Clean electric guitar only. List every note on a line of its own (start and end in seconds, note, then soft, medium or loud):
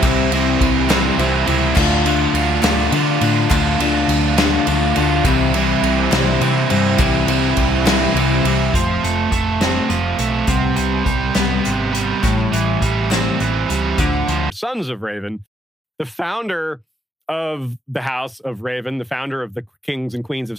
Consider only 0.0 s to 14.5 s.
0.01 0.29 C3 medium
0.01 0.30 G3 medium
0.01 0.31 C4 loud
0.01 0.31 E4 loud
0.30 0.88 C3 medium
0.30 0.88 G3 medium
0.30 0.89 C4 medium
0.30 0.89 E4 loud
0.89 1.16 C3 medium
0.89 1.17 G3 loud
0.89 1.17 C4 loud
0.89 1.18 E4 loud
1.18 1.45 C3 medium
1.18 1.46 G3 medium
1.18 1.47 C4 medium
1.18 1.47 E4 loud
1.46 1.74 C3 medium
1.46 1.75 G3 medium
1.46 1.75 C4 medium
1.46 1.75 E4 loud
1.76 2.04 D3 medium
1.76 2.06 A3 loud
1.76 2.06 D4 loud
1.76 2.06 F4 loud
2.05 2.61 D3 medium
2.05 2.61 A3 medium
2.05 2.62 D4 medium
2.05 2.63 F4 medium
2.62 2.90 D3 medium
2.62 2.91 A3 loud
2.62 2.91 D4 loud
2.62 2.92 F4 loud
2.91 3.19 D3 medium
2.91 3.20 A3 medium
2.91 3.20 D4 loud
2.91 3.21 F4 medium
3.20 3.48 D3 medium
3.20 3.49 A3 medium
3.20 3.49 D4 medium
3.20 3.50 F4 loud
3.49 3.79 D3 loud
3.49 3.79 A3 loud
3.49 3.79 D4 loud
3.49 3.80 F4 loud
3.80 4.36 D3 medium
3.80 4.36 A3 loud
3.80 4.37 D4 medium
3.80 4.38 F4 loud
4.37 4.65 D3 loud
4.37 4.66 A3 loud
4.37 4.66 D4 loud
4.37 4.67 F4 loud
4.67 4.94 D3 medium
4.67 4.94 A3 medium
4.67 4.95 D4 medium
4.67 4.96 F4 loud
4.95 5.23 D3 medium
4.95 5.23 A3 medium
4.95 5.23 D4 medium
4.95 5.23 F4 medium
5.24 5.52 C3 loud
5.24 5.53 E3 loud
5.24 5.54 G3 loud
5.24 5.54 C4 loud
5.24 5.55 E4 loud
5.53 6.10 C3 medium
5.53 6.12 E3 medium
5.53 6.12 G3 medium
5.53 6.13 C4 medium
5.53 6.13 E4 loud
6.11 6.38 C3 loud
6.11 6.40 E3 loud
6.11 6.39 G3 loud
6.11 6.41 C4 loud
6.11 6.41 E4 loud
6.39 6.68 C3 medium
6.39 6.69 E3 loud
6.39 6.68 G3 medium
6.39 6.70 C4 loud
6.39 6.70 E4 loud
6.69 6.97 C3 medium
6.69 6.97 E3 medium
6.69 6.97 G3 medium
6.69 6.98 C4 loud
6.69 6.99 E4 medium
6.98 7.25 C3 medium
6.98 7.26 E3 medium
6.98 7.26 G3 loud
6.98 7.27 C4 loud
6.98 7.27 E4 loud
7.26 7.83 C3 medium
7.26 7.84 E3 medium
7.26 7.85 G3 medium
7.26 7.85 C4 medium
7.26 7.86 E4 medium
7.85 8.12 C3 medium
7.85 8.13 E3 loud
7.85 8.13 G3 loud
7.85 8.14 C4 loud
7.85 8.14 E4 loud
8.13 8.41 C3 medium
8.13 8.42 E3 medium
8.13 8.42 G3 loud
8.13 8.43 C4 medium
8.13 8.43 E4 medium
8.42 8.71 C3 medium
8.42 8.71 E3 medium
8.42 8.71 G3 medium
8.42 8.71 C4 medium
8.42 8.72 E4 loud
8.72 9.29 F3 medium
8.72 9.29 A3 medium
8.72 9.30 C4 medium
9.30 9.57 F3 medium
9.59 9.87 F3 medium
9.59 9.88 A3 medium
9.59 9.88 C4 medium
9.88 10.15 F3 medium
9.88 10.16 A3 medium
10.47 11.04 C3 medium
10.47 11.04 G3 medium
10.47 11.05 B3 medium
11.05 11.32 C3 medium
11.05 11.32 G3 medium
11.35 11.63 C3 medium
11.35 11.63 G3 loud
11.35 11.64 B3 medium
11.65 11.91 C3 medium
11.65 11.91 G3 medium
12.22 12.79 A2 medium
12.22 12.79 E3 medium
12.22 12.80 G3 medium
12.81 13.07 A2 medium
13.11 13.38 A2 medium
13.11 13.38 E3 medium
13.11 13.39 G3 medium
13.40 13.66 A2 medium
13.40 13.66 E3 medium
13.98 14.50 D3 medium
13.98 14.50 F3 medium
13.98 14.50 A3 medium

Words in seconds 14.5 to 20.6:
sons of Raven the founder of the House of Raven, the founder of the Kings and Queens of